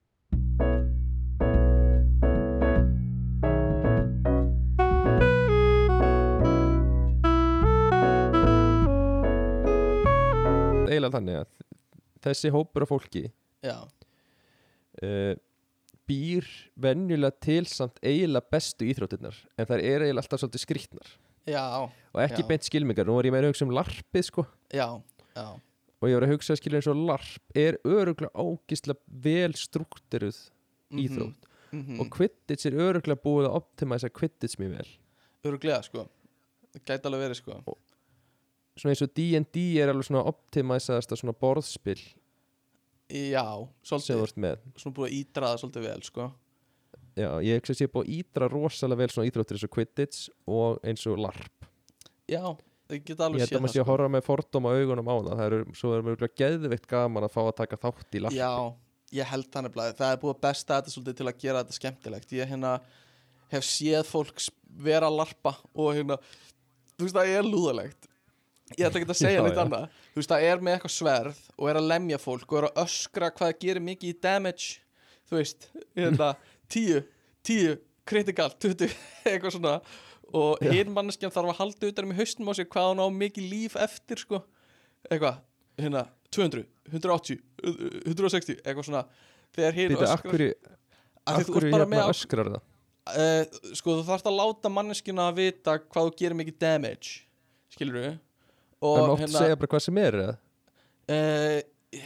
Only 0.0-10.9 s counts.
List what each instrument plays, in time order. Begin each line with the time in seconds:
0.32 upright bass B1
0.60 grand piano B3 E4 A4 C#5
1.40 upright bass A#1, grand piano B3 E4 A4 C#5
1.54 upright bass B1
2.22 grand piano B3 E4 A4 C#5
2.35 upright bass C2
2.61 grand piano B3 E4 A4 C#5
2.76 upright bass B1
3.43 grand piano D#3 G#4 C#5 E5
3.70 upright bass C#2
3.83 upright bass A#1, grand piano B3 E4 A4 C#5
3.97 upright bass B1
4.25 grand piano C#4 F#4 B4 D#5
4.79 alto saxophone F#4
4.91 upright bass C#2
5.04 upright bass A#1, grand piano B3 E4 A4 C#5
5.17 upright bass B1, alto saxophone B4
5.48 alto saxophone G#4
5.89 alto saxophone F#4
6.00 grand piano B3 E4 A4 C#5, alto saxophone F#4
6.39 upright bass B1, grand piano C#4 F#4 B4 D#5
6.44 alto saxophone E4
7.24 alto saxophone E4
7.61 upright bass B1, alto saxophone A4
7.92 alto saxophone F#4
8.02 grand piano B3 E4 A4 C#5
8.33 alto saxophone E4
8.42 upright bass A1, grand piano B3 E4 A4 B4, alto saxophone E4
8.82 upright bass F#1
8.87 alto saxophone C#4
9.23 grand piano B3 E4 A4 C#5
9.64 grand piano B3 E4 A4 C#5, alto saxophone G#4
10.04 upright bass E1, alto saxophone C#5
10.33 alto saxophone A4
10.45 grand piano C#4 F#4 B4 D#5
10.73 alto saxophone G#4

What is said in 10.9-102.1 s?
eiginlega þannig að þessi hópur af fólki já. uh, býr venjulega til samt eiginlega bestu íþróttirnar en það er eiginlega alltaf svolítið skrýtnar. Já, og ekki Já. beint skilmingar, nú var ég meira hugsa um larpið sko. Já, já og ég var að hugsa að skilja eins og larp er öruglega ágislega vel struktúruð Mhm. íþrótt. mm og Quidditch er öruglega búið að optimæsa Quidditch mjög vel. Öruglega sko. Það gæti alveg verið sko. Svona eins og D&D er alveg svona optimæsaðasta svona borðspil já, svolítið, svona búið að ídraða svolítið vel sko. Já, ég hugsa að sé búið að ídra rosalega vel svona íþróttir eins og Quidditch og eins og larp. Já, það ég alveg held að maður sé að horfa með fordóma augunum á það. Það eru, svo er mjög geðveikt gaman að fá að taka þátt í larp já, ég held þannig að það er búið að besta þetta svolítið til að gera þetta skemmtilegt. Ég hérna hef séð fólk vera að larpa og hérna þú veist það er lúðalegt. Ég ætla ekki að segja neitt annað. Þú veist það er með eitthvað sverð og er að lemja fólk og er að öskra hvað það gerir mikið í damage þú veist, hérna 10, 10, critical 20, eitthvað svona og hinn manneskjan þarf að halda utan um í haustum á sig hvað hún á mikið líf eftir sko, eitthvað hérna, 200, 180 160, eitthvað svona. Þegar hinn öskrar þú akkur bara hérna með öskrar það? Uh, sko þú þarfst að láta manneskina að vita hvað þú gerir mikið damage skilur við Það og mátt segja bara hvað sem er eða? uh,